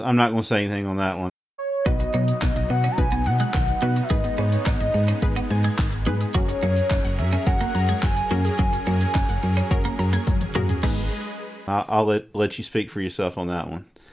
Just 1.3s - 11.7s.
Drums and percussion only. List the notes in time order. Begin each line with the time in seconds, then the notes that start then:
1.86 kick, closed hi-hat
2.00 closed hi-hat
2.28 closed hi-hat
2.42 kick, clap, closed hi-hat
2.56 closed hi-hat
2.84 closed hi-hat
2.98 kick, closed hi-hat
3.12 closed hi-hat
3.40 closed hi-hat
3.54 kick, clap, closed hi-hat
3.68 closed hi-hat
3.96 closed hi-hat
4.10 kick, closed hi-hat
4.25 closed hi-hat
4.52 closed hi-hat
4.66 kick, clap, closed hi-hat
4.80 closed hi-hat
5.08 closed hi-hat
5.22 kick, closed hi-hat
5.36 closed hi-hat
5.64 closed hi-hat
5.78 kick, clap, closed hi-hat
5.92 closed hi-hat
6.21 closed hi-hat
6.35 kick, closed hi-hat, shaker
6.49 closed hi-hat, shaker
6.63 shaker
6.77 closed hi-hat, shaker
6.91 kick, clap, closed hi-hat, shaker
7.05 closed hi-hat, shaker
7.19 shaker
7.33 closed hi-hat, shaker
7.47 kick, closed hi-hat, shaker
7.61 closed hi-hat, shaker
7.75 shaker
7.89 closed hi-hat, shaker
8.03 kick, clap, closed hi-hat, shaker
8.17 closed hi-hat, shaker
8.31 shaker
8.45 closed hi-hat, shaker
8.59 kick, closed hi-hat, shaker
8.73 closed hi-hat, shaker
8.87 shaker
9.01 closed hi-hat, shaker
9.15 kick, clap, closed hi-hat, shaker
9.29 closed hi-hat, shaker
9.43 shaker
9.57 closed hi-hat, shaker
9.71 kick, closed hi-hat, shaker
9.85 closed hi-hat, shaker
9.99 shaker
10.13 closed hi-hat, shaker
10.27 kick, closed hi-hat, high tom, shaker
10.41 closed hi-hat, mid tom, shaker
10.55 mid tom, shaker
10.69 closed hi-hat, floor tom, shaker
10.83 kick, crash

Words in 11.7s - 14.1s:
I'll, I'll let let you speak for yourself on that one.